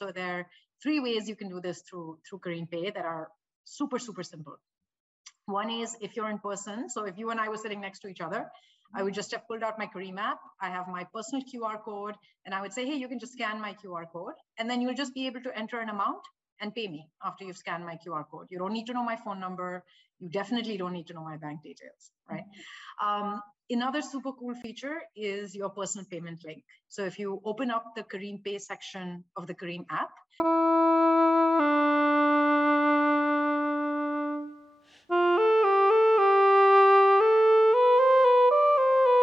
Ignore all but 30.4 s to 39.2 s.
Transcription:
\new Staff \with { instrumentName = "Cor anglais" } { \time 4/4 \key d \dorian \tempo 4 = 54 e'4 d'2~ d'8 r8 | f'16 a'16 g'16 a'16 g'4 a'8 b'16 c''16 b'16 d''16 c''16 b'16 | }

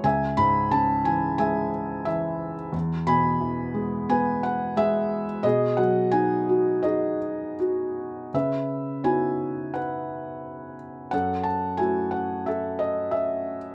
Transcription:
<<
  \new Staff \with { instrumentName = "Felt piano" } { \time 4/4 \key cis \minor \tempo 4 = 88 << { gis''8 b''8 a''8 gis''8 gis''4 e''8. r16 | r8 b''4. gis''8 fis''8 e''8. r16 | dis''8 fis''8 gis''4 dis''4 r4 | e''4 gis''4 fis''4. r8 |
fis''8 a''8 gis''8 fis''8 e''8 dis''8 e''8. r16 | } \\ { e''2 e''2 | r8 gis''4. b'2 | gis'2 gis'2 | b'2 b'2 |
a'2 a'2 | } >> }
  \new Staff \with { instrumentName = "Felt piano" } { \clef bass \time 4/4 \key cis \minor cis,8 gis,8 cis8 e8 gis4 e4 | e,8 b,8 e8 gis8 b4 gis4 | b,8 fis8 dis'8 fis'8 dis'4 fis'4 | cis4 <b cis' dis' e' fis'>2. |
fis,4 <a e' fis'>2. | }
>>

